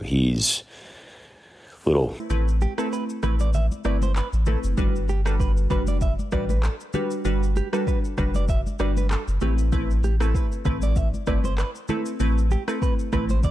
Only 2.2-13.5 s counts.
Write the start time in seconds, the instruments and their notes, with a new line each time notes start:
2.30 sub bass A1, synth pluck A3 C4 E4 B4, low conga, shaker
2.48 shaker
2.61 clean electric guitar G4, high conga, shaker
2.78 synth pluck A3 C4 E4 B4, clean electric guitar A4, cross-stick, shaker
2.93 clean electric guitar B4, shaker
3.10 shaker
3.23 sub bass A1, synth pluck A3 C4 E4 B4, clean electric guitar B4, cross-stick, low conga, shaker
3.40 clean electric guitar D5, high conga, shaker
3.54 clean electric guitar E5, low conga, shaker
3.72 high conga, shaker
3.84 sub bass G1, synth pluck A3 C4 E4 B4, clean electric guitar D5, cross-stick, shaker
4.02 clean electric guitar C5, high conga, shaker
4.16 clean electric guitar B4, clap, shaker
4.33 sub bass A1, shaker
4.46 synth pluck A3 C4 E4 B4, clean electric guitar A4, high conga, low conga, shaker
4.64 sub bass F#1, shaker
4.77 sub bass G1, synth pluck G3 D4 F#4 B4, kick, low conga, shaker
4.96 shaker
5.09 clean electric guitar G4, high conga, shaker
5.25 synth pluck G3 D4 F#4 B4, clean electric guitar A4, cross-stick, shaker
5.40 clean electric guitar B4, kick, shaker
5.57 shaker
5.70 sub bass F#1, synth pluck G3 D4 F#4 B4, clean electric guitar B4, kick, low conga, shaker
5.87 clean electric guitar D5, high conga, shaker
6.01 clean electric guitar E5, kick, shaker
6.19 high conga, shaker
6.32 sub bass A1, synth pluck G3 D4 F#4 B4, clean electric guitar D5, kick, cross-stick, shaker
6.49 clean electric guitar B4, high conga, shaker
6.63 clean electric guitar A4, cross-stick, clap, shaker
6.80 shaker
6.93 synth pluck G3 D4 F#4 B4, clean electric guitar G4, high conga, low conga, shaker
7.11 shaker
7.25 sub bass G1, synth pluck G3 D4 F#4 B4, low conga, shaker
7.43 shaker
7.56 clean electric guitar G4, high conga, shaker
7.73 synth pluck G3 D4 F#4 B4, clean electric guitar A4, cross-stick, shaker
7.87 clean electric guitar B4, kick, shaker
8.04 shaker
8.18 sub bass F#1, synth pluck G3 D4 F#4 B4, clean electric guitar B4, kick, cross-stick, low conga, shaker
8.34 clean electric guitar D5, high conga, shaker
8.48 clean electric guitar E5, kick, shaker
8.67 high conga, shaker
8.79 sub bass G1, synth pluck G3 D4 F#4 B4, clean electric guitar D5, cross-stick, shaker
8.97 clean electric guitar B4, high conga, shaker
9.11 clean electric guitar A4, cross-stick, clap, shaker
9.28 sub bass F#1, shaker
9.41 sub bass A1, synth pluck A3 C4 E4 B4, clean electric guitar G4, high conga, low conga, shaker
9.58 shaker
9.72 synth pluck A3 C4 E4 B4, kick, low conga, shaker
9.91 shaker
10.04 clean electric guitar G4, high conga, shaker
10.20 synth pluck A3 C4 E4 B4, clean electric guitar A4, cross-stick, shaker
10.35 clean electric guitar B4, kick, shaker
10.52 shaker
10.65 sub bass A1, synth pluck A3 C4 E4 B4, clean electric guitar B4, kick, low conga, shaker
10.82 clean electric guitar D5, high conga, shaker
10.96 clean electric guitar E5, kick, shaker
11.14 high conga, shaker
11.27 sub bass G1, synth pluck A3 C4 E4 B4, clean electric guitar D5, kick, cross-stick, shaker
11.44 clean electric guitar C5, high conga, shaker
11.58 clean electric guitar B4, cross-stick, clap, shaker
11.75 shaker
11.88 synth pluck A3 C4 E4 B4, clean electric guitar A4, high conga, low conga, shaker
12.06 shaker
12.20 sub bass A1, synth pluck A3 C4 E4 B4, low conga, shaker
12.38 shaker
12.51 clean electric guitar G4, high conga, shaker
12.68 synth pluck A3 C4 E4 B4, clean electric guitar A4, cross-stick, shaker
12.82 clean electric guitar B4, kick, shaker
12.99 shaker
13.13 sub bass A1, synth pluck A3 C4 E4 B4, clean electric guitar B4, kick, cross-stick, low conga, shaker
13.29 clean electric guitar C5, high conga, shaker
13.43 clean electric guitar D5, kick, low conga, shaker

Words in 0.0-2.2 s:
he's little